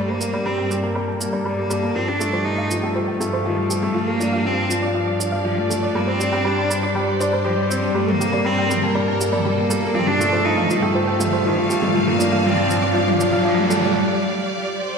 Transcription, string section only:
0.00 7.94 G3 medium
0.00 11.96 G4 medium
0.00 0.76 C5 medium
0.00 0.76 D5 medium
0.41 4.76 A4 medium
0.88 1.97 A#4 medium
2.87 6.76 F5 medium
4.36 8.76 D5 medium
6.42 8.75 C5 medium
7.95 14.98 G3 medium
8.24 12.75 A4 medium
8.24 9.95 A#4 medium
10.40 14.75 F5 medium
12.15 14.98 G4 medium
12.20 14.98 D5 medium
14.82 14.98 C5 medium

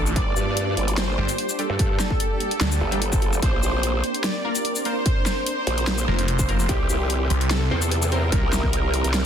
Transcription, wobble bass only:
0.16 0.35 G1 medium
0.36 0.76 G2 loud
0.77 1.16 G1 loud
1.70 1.98 G2 loud
2.81 3.23 G1 medium
3.23 3.41 F#1 medium
3.42 3.61 A#1 loud
3.63 4.02 A#1 medium
5.67 6.06 A#1 loud
6.69 6.88 C2 loud
6.90 7.29 C2 loud
7.71 8.31 E2 loud
8.43 9.03 C2 loud
9.04 9.23 C2 loud

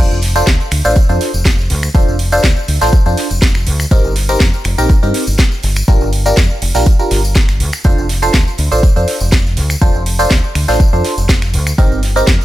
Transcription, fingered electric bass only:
0.11 0.42 F1 medium
0.47 0.56 D2 loud
0.72 0.81 D2 medium
0.85 0.93 A1 medium
1.09 1.17 F2 medium
1.34 1.71 F1 medium
1.70 1.88 D2 medium
1.95 2.04 F1 medium
2.08 2.38 F1 medium
2.44 2.53 D2 loud
2.68 2.77 D2 medium
2.81 2.89 A1 medium
3.06 3.14 F2 medium
3.31 3.68 F1 medium
3.67 3.84 D2 medium
3.91 4.00 G1 loud
4.04 4.35 G1 medium
4.40 4.50 F2 loud
4.65 4.74 F1 medium
4.78 4.86 A#1 medium
5.03 5.11 G2 medium
5.27 5.35 G1 medium
5.64 5.81 G1 medium
5.88 5.97 G1 loud
6.01 6.32 G1 medium
6.37 6.46 F2 loud
6.62 6.71 F1 medium
6.75 6.83 A#1 medium
7.11 7.62 G1 medium
7.60 7.69 D2 medium
7.85 7.94 F1 medium
7.98 8.28 F1 medium
8.34 8.43 D2 loud
8.59 8.68 D2 medium
8.72 8.80 A1 medium
8.96 9.04 F2 medium
9.21 9.58 F1 medium
9.57 9.75 D2 medium
9.82 9.91 F1 medium
9.95 10.25 F1 medium
10.31 10.40 D2 loud
10.55 10.64 D2 medium
10.68 10.76 A1 medium
10.93 11.01 F2 medium
11.18 11.55 F1 medium
11.54 11.71 D2 medium
11.78 11.87 G1 loud
11.91 12.22 G1 medium
12.28 12.37 F2 loud

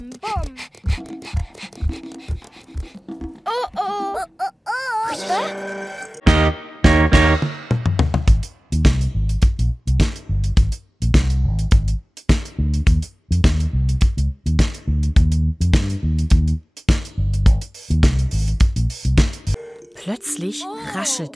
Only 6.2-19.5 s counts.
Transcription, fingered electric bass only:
6.27 6.47 D#2 loud
6.85 7.04 D#2 loud
7.14 7.33 D#2 loud
8.28 8.39 G#1 medium
8.72 8.82 D#2 medium
8.85 9.06 C2 medium
9.15 9.35 G#1 medium
9.59 9.68 A#1 medium
9.87 9.97 C2 medium
10.29 10.50 G1 medium
10.58 10.68 G#1 medium
11.02 11.11 A#1 medium
11.15 11.45 C2 medium
11.44 11.64 G#1 medium
11.72 11.93 G#1 medium
12.59 12.79 D2 medium
12.87 12.98 D#2 medium
13.31 13.40 F2 medium
13.44 13.65 D#2 medium
13.73 13.94 C2 medium
14.17 14.27 C#2 medium
14.46 14.55 D#2 medium
14.87 15.08 D2 medium
15.17 15.48 D#2 medium
15.60 15.70 F2 medium
15.74 15.94 G2 medium
16.03 16.23 D#2 medium
16.32 16.52 D#2 medium
17.18 17.47 G1 medium
17.47 17.57 G#1 medium
17.90 18.00 D#2 medium
18.03 18.24 C2 medium
18.33 18.53 G#1 medium
18.76 18.86 A#1 medium
19.05 19.14 C2 medium
19.47 19.54 G1 medium

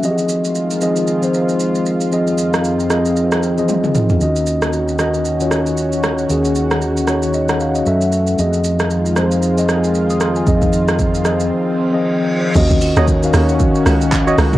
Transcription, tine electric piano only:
0.03 0.68 F3 medium
0.03 0.68 C4 medium
0.03 0.11 G4 medium
0.03 0.68 D#5 loud
0.11 0.71 G#4 medium
0.81 1.14 F3 medium
0.81 1.14 C4 medium
0.81 1.14 G#4 medium
0.81 1.15 D#5 medium
1.22 1.95 F3 medium
1.22 1.95 C4 medium
1.22 1.96 G#4 medium
1.22 1.96 C5 medium
2.12 2.76 F3 medium
2.12 2.77 C4 medium
2.12 2.77 G#4 medium
2.12 2.77 D#5 medium
2.90 3.42 F3 medium
2.90 3.43 C4 medium
2.90 3.43 G#4 medium
2.90 3.43 D#5 medium
3.58 3.63 E3 medium
3.58 4.10 C4 medium
3.58 4.10 G#4 medium
3.58 4.11 D#5 medium
3.64 4.13 F3 medium
4.21 4.85 D#3 medium
4.21 4.85 C#4 medium
4.21 4.86 F#4 medium
4.21 4.86 D#5 medium
4.99 5.31 D#3 medium
4.99 5.31 C#4 medium
4.99 5.32 F#4 medium
4.99 5.32 D#5 medium
5.40 6.13 D#3 medium
5.40 6.13 C#4 medium
5.40 5.46 F4 medium
5.40 6.13 C#5 medium
5.48 6.16 F#4 medium
6.29 6.94 D#3 medium
6.29 6.94 C#4 medium
6.29 6.94 F#4 medium
6.29 6.95 G#4 loud
7.08 7.60 D#3 medium
7.08 7.60 C#4 medium
7.08 7.60 F#4 medium
7.08 7.61 C#5 medium
7.34 7.48 D#5 medium
7.50 7.60 F#5 medium
7.61 7.75 F5 medium
7.76 8.00 D#5 medium
7.86 8.29 F#3 medium
7.86 8.30 C#4 medium
7.86 8.30 A4 medium
7.86 8.30 E5 loud
8.38 9.02 F3 medium
8.38 9.03 C4 medium
8.38 9.03 G#4 medium
8.38 9.03 D#5 medium
9.16 9.48 F3 medium
9.16 9.49 C4 medium
9.16 9.49 G#4 medium
9.16 9.49 C5 medium
9.57 10.30 F3 medium
9.57 10.30 C4 medium
9.57 10.30 G#4 medium
9.57 10.31 D#5 medium
10.10 10.21 D#6 medium
10.21 10.36 C6 medium
10.37 10.61 G#5 medium
10.47 10.54 D#3 medium
10.47 11.11 C4 medium
10.47 11.12 G#4 medium
10.47 11.12 D#5 medium
10.53 11.14 F3 medium
11.25 11.77 F3 medium
11.25 11.78 C4 medium
11.25 11.78 G#4 medium
11.25 11.78 D#5 medium
11.92 12.45 F3 medium
11.92 12.45 C4 medium
11.92 12.45 G#4 medium
11.92 12.45 D#5 loud
12.55 12.88 D#3 loud
12.55 12.88 C#4 medium
12.55 12.88 F#4 medium
12.55 12.88 D#5 loud
12.97 13.17 D#3 medium
12.97 13.17 C#4 medium
12.97 13.17 F#4 medium
12.97 13.18 C#5 loud
13.23 14.06 D#3 medium
13.23 14.06 C#4 medium
13.23 14.06 F#4 medium
13.23 14.06 F5 loud

